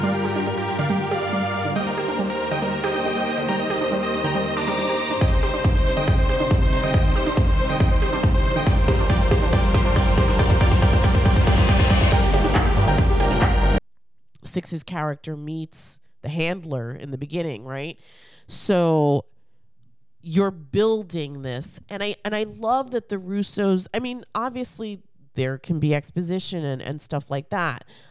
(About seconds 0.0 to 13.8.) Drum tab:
CC |----------------|----------------|----------------|----------------|
HH |xxoxxxoxxxoxxxox|xxoxxxoxxxoxxxox|xxoxxxoxxxoxxxox|xxoxxxoxxxoxxxox|
CP |----------------|----------------|----------------|----------------|
BD |----------------|----------------|----------------|o---o---o---o---|

CC |----------------|----------------|----------------|x---------------|
HH |xxoxxxoxxxoxxxox|xxoxxxoxxxoxxxox|xxoxxxoxxxoxxxox|xxoxxxoxxxoxxxox|
CP |----------------|----------------|----------------|----x-------x---|
BD |o---o---o---o---|o-o-o-o-o-o-o-o-|oooooooooooooooo|o---o---o---o---|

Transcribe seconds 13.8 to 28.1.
Six's character meets the handler in the beginning, right? So you're building this and i and i love that the russos i mean obviously there can be exposition and, and stuff like that